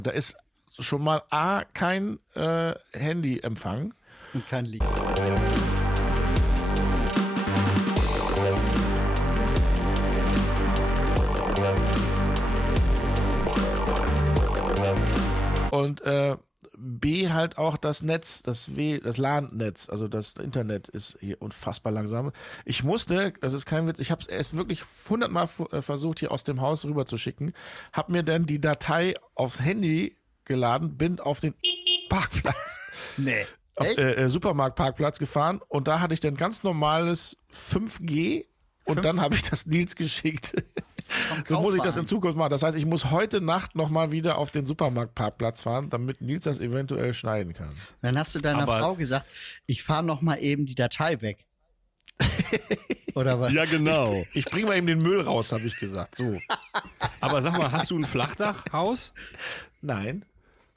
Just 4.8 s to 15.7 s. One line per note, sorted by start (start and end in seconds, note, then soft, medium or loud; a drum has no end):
4.80 5.15 G1 loud
4.80 15.71 G3 medium
4.80 15.71 G4 medium
4.80 15.71 A#4 medium
4.80 7.94 G5 medium
4.96 closed hi-hat medium
5.16 5.35 G2 medium
5.16 closed hi-hat medium
5.16 ride soft
5.36 5.65 A1 medium
5.47 closed hi-hat soft
5.50 closed hi-hat medium
5.53 snare loud
5.53 closed hi-hat medium
5.56 closed hi-hat medium
5.56 ride medium
5.67 6.05 G1 loud
5.76 closed hi-hat medium
5.96 closed hi-hat medium
5.96 ride soft
6.07 6.25 F1 loud
6.16 closed hi-hat medium
6.27 6.65 F1 loud
6.27 closed hi-hat soft
6.36 kick loud
6.36 closed hi-hat medium
6.36 ride medium
6.56 closed hi-hat medium
6.67 7.05 G1 loud
6.76 closed hi-hat medium
6.76 ride medium
7.07 closed hi-hat medium
7.10 closed hi-hat medium
7.13 snare loud
7.13 closed hi-hat medium
7.16 closed hi-hat medium
7.16 ride medium
7.36 snare medium
7.36 closed hi-hat medium
7.47 7.75 G2 medium
7.56 snare medium
7.56 closed hi-hat medium
7.56 ride soft
7.67 snare medium
7.76 snare loud
7.76 closed hi-hat medium
7.87 snare medium
7.87 closed hi-hat soft
7.96 8.35 G1 loud
7.96 14.34 D5 medium
7.96 kick loud
7.96 closed hi-hat medium
7.96 crash medium
7.96 ride medium
8.16 closed hi-hat medium
8.36 8.55 G2 loud
8.36 closed hi-hat medium
8.36 ride medium
8.56 8.85 A1 loud
8.67 closed hi-hat medium
8.70 closed hi-hat medium
8.73 snare loud
8.73 closed hi-hat medium
8.76 closed hi-hat medium
8.76 ride medium
8.87 9.25 G1 loud
8.96 closed hi-hat medium
9.16 closed hi-hat medium
9.16 ride soft
9.27 9.45 F1 loud
9.36 closed hi-hat medium
9.47 9.85 F1 loud
9.47 closed hi-hat soft
9.56 kick loud
9.56 closed hi-hat medium
9.56 ride medium
9.76 closed hi-hat medium
9.87 10.25 G1 loud
9.96 closed hi-hat medium
9.96 ride soft
10.27 10.45 G1 loud
10.27 closed hi-hat medium
10.30 closed hi-hat medium
10.33 snare loud
10.33 closed hi-hat medium
10.36 closed hi-hat medium
10.36 ride medium
10.47 10.85 G1 loud
10.56 closed hi-hat medium
10.67 snare soft
10.76 closed hi-hat medium
10.76 ride soft
10.87 11.05 F1 loud
10.96 closed hi-hat medium
11.07 11.15 G1 loud
11.07 closed hi-hat soft
11.16 11.55 G1 loud
11.16 kick loud
11.16 closed hi-hat medium
11.16 ride medium
11.36 closed hi-hat medium
11.56 11.75 G2 loud
11.56 closed hi-hat medium
11.56 ride soft
11.76 12.05 A1 medium
11.87 closed hi-hat medium
11.90 closed hi-hat medium
11.93 snare loud
11.93 closed hi-hat medium
11.96 closed hi-hat medium
11.96 ride medium
12.07 12.45 G1 loud
12.16 closed hi-hat medium
12.36 closed hi-hat medium
12.36 ride soft
12.47 12.65 F1 loud
12.56 closed hi-hat medium
12.67 13.05 F1 loud
12.67 closed hi-hat soft
12.76 kick loud
12.76 closed hi-hat medium
12.76 ride medium
12.96 closed hi-hat medium
13.07 13.45 G1 loud
13.16 closed hi-hat medium
13.16 ride soft
13.47 13.85 G1 medium
13.47 closed hi-hat medium
13.50 closed hi-hat medium
13.53 snare loud
13.53 closed hi-hat medium
13.56 closed hi-hat medium
13.56 ride medium
13.76 closed hi-hat medium
13.87 14.05 G1 loud
13.87 snare soft
13.96 closed hi-hat medium
13.96 ride soft
14.07 14.35 D2 medium
14.16 closed hi-hat medium
14.27 closed hi-hat soft
14.36 14.75 G1 loud
14.36 15.71 F5 medium
14.36 kick loud
14.36 closed hi-hat medium
14.36 ride medium
14.56 closed hi-hat medium
14.76 14.95 G2 loud
14.76 closed hi-hat medium
14.76 ride soft
14.96 15.25 A1 medium
15.07 closed hi-hat medium
15.10 closed hi-hat medium
15.13 snare loud
15.13 closed hi-hat medium
15.16 closed hi-hat medium
15.16 ride medium
15.27 15.65 G1 loud
15.36 closed hi-hat medium
15.56 closed hi-hat medium
15.56 ride soft
15.67 15.71 F1 loud